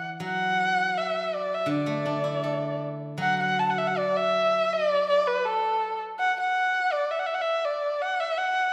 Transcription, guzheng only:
Already playing: E3
0.20 F#3
1.66 D3
1.86 A3
2.05 D4
2.24 E4
2.44 A4
3.18 F#3

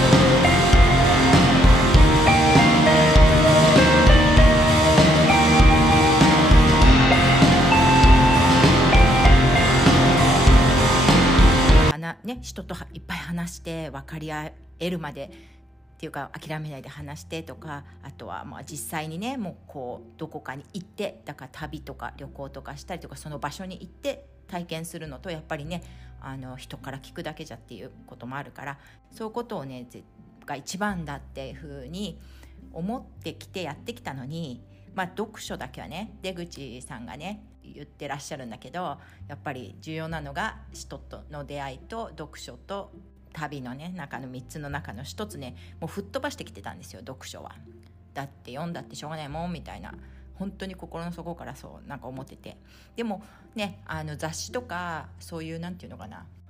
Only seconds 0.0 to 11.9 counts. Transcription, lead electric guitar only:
Already playing: C5
0.45 F5
2.28 G5
2.59 F5
2.87 D#5
3.78 C5
4.09 D5
4.38 D#5
5.30 G5
7.12 F5
7.72 A5
8.93 G5
9.25 F5
9.55 F5

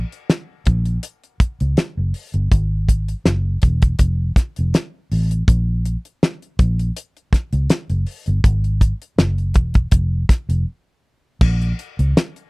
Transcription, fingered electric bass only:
0.66 A#1
1.40 muted fingered electric bass stroke
1.61 C#2
1.97 F#1
2.34 G1
2.52 G#1
3.26 F#1
3.63 E1
3.99 F1
4.59 F1
5.12 A1
5.48 A#1
6.59 A#1
7.33 muted fingered electric bass stroke
7.53 C#2
7.90 F#1
8.28 G1
8.44 G#1
9.18 F#1
9.55 E1
9.92 F1
10.30 muted fingered electric bass stroke
10.49 F1
11.41 A#1
11.99 C#2

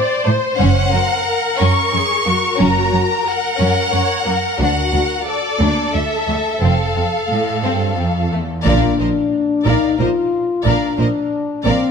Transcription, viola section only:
Already playing: D5
0.26 C5
0.60 C#4
0.93 A#4
1.95 G#4
2.28 F#4
3.26 A#4
3.94 C#5
4.25 A#4
4.58 F#4
4.91 F#4
5.26 A4
5.59 A#3
5.92 A4
6.60 A4
8.65 A#4
8.99 A#4
9.65 A#4
9.98 A#4
10.65 A#4
10.98 A#4
11.64 A#4

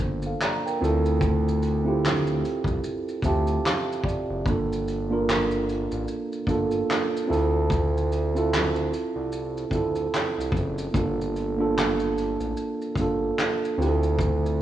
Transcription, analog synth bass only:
0.00 G1
0.81 D2
2.65 C2
3.23 D2
4.29 F#1
4.46 G1
5.92 A1
6.47 G1
7.30 D2
9.15 C2
9.71 D2
10.38 C2
10.52 F#1
10.94 G1
12.40 A1
12.95 G1
13.78 D2

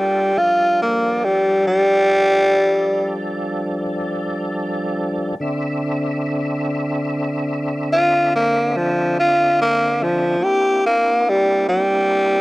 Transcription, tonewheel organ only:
Already playing: G3 D4 F4 A4
0.37 F3 G3 D4 A4
5.40 D3 C4 D4 E5
10.39 A#3 C4 D4 E4

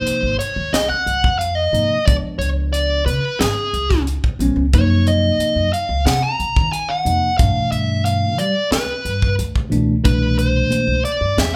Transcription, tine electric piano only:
Already playing: C3 F3 A#3 D#4
1.72 C3 F3 A#3 D#4
2.06 F3 G#3 B3 D4
4.40 F3 G#3 B3 C#4
4.73 C3 F3 A#3 D#4
7.05 C3 F3 A#3 D#4
7.38 B2 E3 A3 D4
9.70 B2 E3 A3 D4
10.03 B2 E3 A3 D4

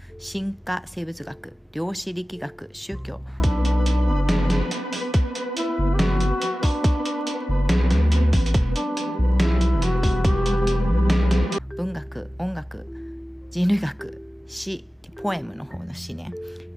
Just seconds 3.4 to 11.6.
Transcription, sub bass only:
Already playing: B1
4.07 F#1
5.78 F#1
7.48 F#1
7.69 B1
7.91 D2
8.33 A1
8.54 E1
9.18 B1
9.74 E1
10.88 B1

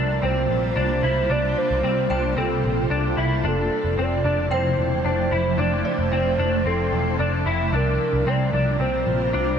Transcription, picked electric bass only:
Already playing: C2
0.23 C2
0.49 A#1
0.76 C2
1.03 C2
1.30 C2
1.70 C2
1.83 C2
2.10 C2
2.37 C2
2.64 A#1
2.90 C2
3.17 C2
3.44 F1
3.84 F1
3.97 F1
4.24 F1
4.51 F1
4.78 E1
5.04 F1
5.32 F1
5.58 F1
5.98 F1
6.12 F1
6.38 F1
6.65 F1
6.92 E1
7.19 F1
7.46 F1
7.73 C2
8.13 C2
8.26 C2
8.53 C2
8.79 C2
9.07 A#1
9.34 C2

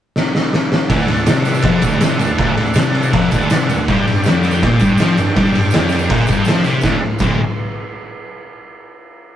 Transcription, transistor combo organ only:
0.88 A4 D5 F#5
3.88 G4 D5 G5
5.91 D5
6.11 F#5
6.30 G5
6.46 A5
6.66 B5
6.85 A4 D5 F#5

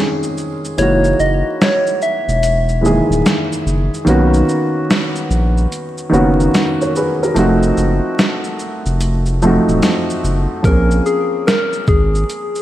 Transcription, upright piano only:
Already playing: D#3 G#3 C4 C#4 G#4
0.78 E3 G#3 A#3 D#4
0.82 F#4
2.81 D#3 E3 G#3 A#3
2.86 G#4
4.05 D#3 A#3 B3 C#4
4.09 F#4
6.09 D#3 A#3 B3 C#4
6.14 F#4
6.81 A#4 C#5
6.96 G#4 B4
7.23 F#4 A#4
7.34 F3 A3 C4 D#4
7.39 F#4
9.42 F3 A3 C4 D#4
9.47 F#4
10.63 F3 A#3 C4 C#4
10.67 G#4

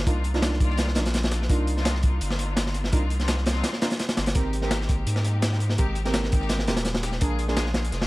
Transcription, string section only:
0.06 A#3 C4 D4 D#4 F4
0.34 A#3 C4 D4 D#4 F4
0.60 D#3 A#3 C4 F4 D5
0.95 A#3 C4 D4 D#4 F4
1.31 A#3 C4 D4 D#4 F4
1.49 A#3 C4 D4 D#4 F4
1.76 A#3 C4 D4 D#4 F4
2.02 A#3 C4 D4 D#4 F4
2.92 A#3 C4 D4 D#4 F4
3.19 A#3 C4 D4 D#4 F4
3.45 A#3 C4 D4 D#4 F4
3.81 A#3 C4 D4 D#4 F4
4.17 A#3 C4 D4 D#4 F4
4.35 G#3 A#3 C4 D#4 G4
4.63 G#3 A#3 C4 D#4 G4
4.89 G#3 A#3 C4 D#4 G4
5.78 G#3 A#3 C4 D#4 G4
6.05 G#3 A#3 C4 D#4 G4
6.31 G#3 A#3 C4 D#4 G4
6.67 G#3 A#3 C4 D#4 G4
7.03 G#3 A#3 C4 D#4 G4
7.21 G#3 A#3 D4 F4 G#4
7.48 G#3 A#3 D4 F4 G#4
7.74 G#3 A#3 D4 F4 G#4

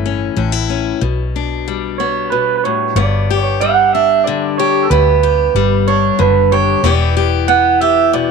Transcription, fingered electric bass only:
Already playing: G1
0.37 A1
1.02 B1
2.95 G1
4.90 D2
5.55 G1
6.19 F#1
6.83 E1

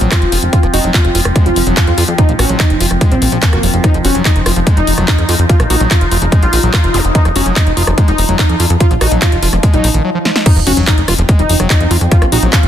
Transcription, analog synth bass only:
0.01 A#1
0.22 F1
0.32 F1
0.43 F1
0.63 F1
0.74 F1
0.84 F1
1.05 F1
1.15 F1
1.25 F1
1.46 F1
1.56 F1
1.67 F1
1.87 F2
1.98 F2
2.08 F2
2.29 A#1
2.39 A#1
2.49 A#1
2.70 F1
2.81 F1
2.91 F1
3.12 A#1
3.22 A#1
3.32 A#1
3.53 F1
3.63 F1
3.74 F1
3.94 F1
4.05 F1
4.15 F1
4.36 F1
4.46 F1
4.56 F1
4.77 F1
4.87 F1
4.98 F1
5.18 F2
5.29 F2
5.39 F2
5.60 A#1
5.70 A#1
5.80 A#1
6.01 F1
6.12 F1
6.22 F1
6.43 A#1
6.53 A#1
6.63 A#1
6.84 F1
6.94 F1
7.05 F1
7.25 F1
7.36 F1
7.46 F1
7.67 F1
7.77 F1
7.87 F1
8.08 F1
8.18 F1
8.29 F1
8.49 F2
8.60 F2
8.70 F2
8.91 A#1
9.01 A#1
9.12 A#1
9.32 F1
9.43 F1
9.53 F1
9.74 A#1
9.84 A#1
9.94 A#1
10.56 F1
10.67 F1
10.77 F1
10.98 F1
11.08 F1
11.18 F1
11.39 F1
11.49 F1
11.60 F1
11.80 F2
11.91 F2
12.01 F2
12.22 A#1
12.32 A#1
12.43 A#1
12.63 F1

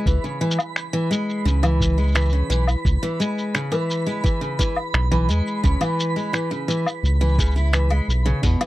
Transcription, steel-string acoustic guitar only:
0.07 E3
0.24 C#3
0.41 E3
0.93 E3
1.11 G#3
1.45 C#3
1.63 E3
1.98 G#3
2.15 E3
2.33 C#3
2.50 E3
3.03 E3
3.20 G#3
3.54 C#3
3.72 E3
4.06 G#3
4.24 E3
4.41 C#3
4.59 E3
5.12 E3
5.29 G#3
5.64 C#3
5.81 E3
6.16 G#3
6.33 E3
6.51 C#3
6.68 E3
7.21 E3
7.39 C#3
7.56 E4
7.73 E3
7.90 G#3
8.26 C#3
8.43 B2
8.61 E3

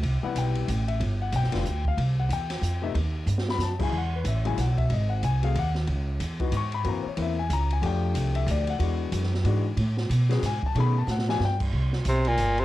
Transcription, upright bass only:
0.03 C2
0.23 muted upright bass stroke
0.35 B1
0.68 A1
1.00 G1
1.32 B1
1.44 G1
1.54 F1
1.65 D2
1.97 C2
2.29 E2
2.62 F2
2.94 D#2
3.26 G2
3.58 F#2
3.92 E2
4.24 A1
4.57 B1
4.90 G#1
5.23 C2
5.55 D#2
5.87 C#2
6.20 E2
6.52 G#2
6.84 F#2
7.05 muted upright bass stroke
7.17 E2
7.50 C#2
7.82 F2
8.14 C2
8.46 D2
8.79 E2
9.12 F#2
9.44 G#2
9.77 A2
10.10 B2
10.42 G#2
10.62 muted upright bass stroke
10.75 B2
11.07 A2
11.40 G2
11.72 C2
12.05 B1
12.38 G1

